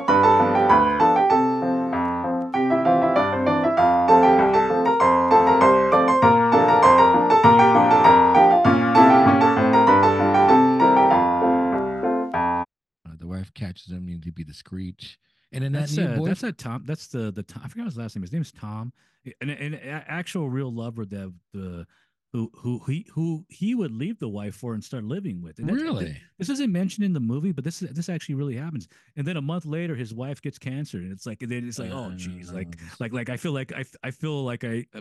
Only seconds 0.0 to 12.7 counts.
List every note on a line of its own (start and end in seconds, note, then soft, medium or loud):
0.08 0.34 G2 medium
0.08 0.23 B4 medium
0.08 0.23 B5 medium
0.23 0.52 A4 medium
0.23 0.54 A5 medium
0.39 0.56 F3 soft
0.39 0.56 B3 soft
0.39 0.56 D4 soft
0.55 0.70 G4 soft
0.55 0.70 G5 medium
0.69 0.96 D2 medium
0.69 0.99 B4 medium
0.69 1.00 B5 medium
1.00 1.17 F3 soft
1.00 1.17 B3 soft
1.00 1.17 D4 soft
1.00 1.15 A4 medium
1.00 1.15 A5 medium
1.16 1.31 G4 soft
1.16 1.31 G5 medium
1.30 1.57 C3 medium
1.30 2.50 A4 medium
1.30 2.54 A5 medium
1.62 1.79 F3 soft
1.62 1.79 C4 soft
1.93 2.19 F2 medium
2.24 2.40 F3 soft
2.24 2.41 C4 soft
2.54 2.80 C3 medium
2.54 2.69 G4 medium
2.54 2.69 G5 medium
2.70 2.85 E4 soft
2.70 2.85 E5 medium
2.85 3.02 E3 soft
2.85 3.03 C4 soft
2.85 3.00 F4 soft
2.85 3.00 F5 medium
3.02 3.16 E4 soft
3.02 3.17 E5 medium
3.16 3.42 G2 medium
3.16 3.31 D4 medium
3.16 3.31 D5 medium
3.33 3.46 C4 soft
3.33 3.47 C5 medium
3.46 3.64 E3 soft
3.46 3.64 C4 soft
3.46 3.61 D4 soft
3.46 3.62 D5 medium
3.64 3.78 E4 soft
3.64 3.78 E5 medium
3.77 4.04 F2 medium
3.77 4.06 F4 medium
3.77 4.08 F5 medium
4.08 4.25 F3 soft
4.08 4.26 A3 soft
4.08 4.26 C4 soft
4.08 4.23 A4 medium
4.08 4.23 A5 medium
4.23 4.52 G4 medium
4.23 4.54 G5 medium
4.39 4.65 C2 medium
4.54 4.83 A4 medium
4.54 4.84 A5 medium
4.70 4.86 F3 soft
4.70 4.87 A3 soft
4.70 4.87 C4 soft
4.86 5.00 A#4 medium
4.86 5.00 A#5 medium
5.00 5.26 F2 medium
5.00 5.29 C5 medium
5.00 5.30 C6 medium
5.31 5.48 F3 medium
5.31 5.48 A3 soft
5.31 5.48 C4 soft
5.31 5.45 A4 medium
5.31 5.46 A5 medium
5.47 5.61 A#4 medium
5.47 5.62 A#5 medium
5.61 5.87 C2 medium
5.61 5.90 C5 medium
5.61 5.91 C6 medium
5.92 6.09 F3 soft
5.92 6.09 A3 soft
5.92 6.09 C4 medium
5.92 6.06 D5 medium
5.92 6.07 D6 medium
6.08 6.22 C5 medium
6.08 6.23 C6 medium
6.22 6.48 A#2 medium
6.22 6.51 A#4 medium
6.22 6.53 A#5 medium
6.52 6.69 F3 soft
6.52 6.70 A#3 medium
6.52 6.70 D4 medium
6.52 6.67 A4 medium
6.52 6.67 A5 medium
6.68 6.83 A#4 medium
6.68 6.83 A#5 medium
6.83 7.09 F2 medium
6.83 6.98 C5 medium
6.83 6.98 C6 loud
6.98 7.27 A#4 medium
6.98 7.28 A#5 medium
7.14 7.30 F3 soft
7.14 7.30 A#3 soft
7.14 7.31 D4 medium
7.30 7.44 A4 medium
7.30 7.44 A5 medium
7.43 7.70 A#2 medium
7.43 7.58 A#4 medium
7.43 7.59 A#5 medium
7.59 7.88 G4 medium
7.59 7.89 G5 medium
7.75 7.91 F3 medium
7.75 7.91 A#3 medium
7.75 7.92 D4 medium
7.91 8.05 A4 medium
7.91 8.05 A5 medium
8.04 8.31 F2 medium
8.04 8.34 A#4 medium
8.04 8.35 A#5 loud
8.35 8.52 F3 medium
8.35 8.52 A#3 medium
8.35 8.53 D4 soft
8.35 8.50 G4 medium
8.35 8.50 G5 medium
8.51 8.64 F4 medium
8.51 8.63 F5 medium
8.65 8.89 A#2 medium
8.65 8.91 C#4 medium
8.65 8.94 F4 medium
8.65 8.95 F5 medium
8.95 9.20 C3 medium
8.95 9.21 E4 medium
8.95 9.10 A4 medium
8.95 9.11 A5 loud
9.10 9.39 G4 medium
9.10 9.41 G5 medium
9.26 9.50 A#2 medium
9.26 9.51 C#4 medium
9.41 9.70 A4 medium
9.41 9.72 A5 medium
9.56 9.81 A2 medium
9.56 9.82 C4 medium
9.73 9.87 A#4 medium
9.73 9.88 A#5 medium
9.87 10.13 G2 medium
9.87 10.02 B4 medium
9.87 10.02 B5 medium
10.03 10.32 A4 medium
10.03 10.33 A5 medium
10.18 10.35 G3 soft
10.18 10.36 D4 soft
10.18 10.36 F4 soft
10.34 10.49 G4 soft
10.34 10.49 G5 medium
10.48 10.75 C3 medium
10.48 10.78 A4 medium
10.48 10.79 A5 medium
10.80 10.97 G3 soft
10.80 10.97 C4 soft
10.80 10.98 E4 soft
10.80 10.95 A#4 medium
10.80 10.95 A#5 medium
10.96 11.11 G4 soft
10.96 11.11 G5 medium
11.10 11.37 F2 medium
11.10 11.41 F4 medium
11.10 12.65 F5 medium
11.42 11.58 A3 soft
11.42 11.59 C4 soft
11.42 11.59 F4 soft
11.72 11.99 C2 medium
12.03 12.20 A3 soft
12.03 12.20 C4 soft
12.03 12.21 F4 soft
12.34 12.60 F2 medium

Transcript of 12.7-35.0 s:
Uh, the wife catches him. You need to be discreet. And then That's that new uh, boy. that's that Tom. That's the the Tom. I forgot his last name. His name is Tom. And an actual real lover that the who who he who he would leave the wife for and start living with. And really? This isn't mentioned in the movie, but this this actually really happens. And then a month later, his wife gets cancer, and it's like, and then it's like, oh, geez, like, Uh, like, like I feel like I, I feel like I,